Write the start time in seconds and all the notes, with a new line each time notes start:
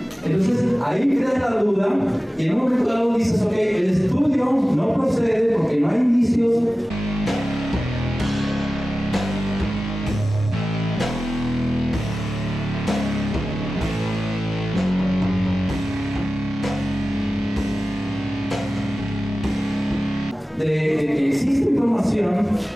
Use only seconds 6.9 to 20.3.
Already playing: G#1 G#2 D#3 G#3 D#4 G#4
7.26 C#1 C#2 G#2 C#3 C#4 D#5 G#5, snare, open hi-hat
7.72 E1 E2 B2 E3, kick
8.18 C#1 C#2 G#2 C#3, kick, crash
9.12 G1 G2 D3 G3, snare, open hi-hat
9.60 G#1 G#2 D#3 G#3, kick
10.06 C#1 C#2 G#2, kick, open hi-hat
10.53 A1 A2 E3 A3
10.99 E1 E2 B2 E3 E4 B4 F#5, snare, open hi-hat
11.93 D1 D2 A2 D3 D4 A4 E5, kick, open hi-hat
12.87 C#1 C#2 G#2 C#3 C#4 G#4 D#5, snare, open hi-hat
13.34 D1 D2 A2 D3, kick
13.81 A1 A2 E3 A3 E4 B4, kick, open hi-hat
14.74 F#1 F#2 C#3 F#3 C#4 G#4, snare
14.99 high tom
15.22 mid tom
15.45 floor tom
15.69 C#1 C#2 G#2 C#3 G#3 D#4, kick, open hi-hat
15.73 C#3
16.16 kick
16.62 F#1, snare, open hi-hat
17.10 C#2 G#2 C#3
17.56 G#1, kick, open hi-hat
18.04 A#1
18.50 B1, snare, open hi-hat
18.74 snare
18.97 G#1 C#2 G#2 C#3
19.43 C#1 C#2 G#2, kick, open hi-hat
19.48 C#3
19.91 kick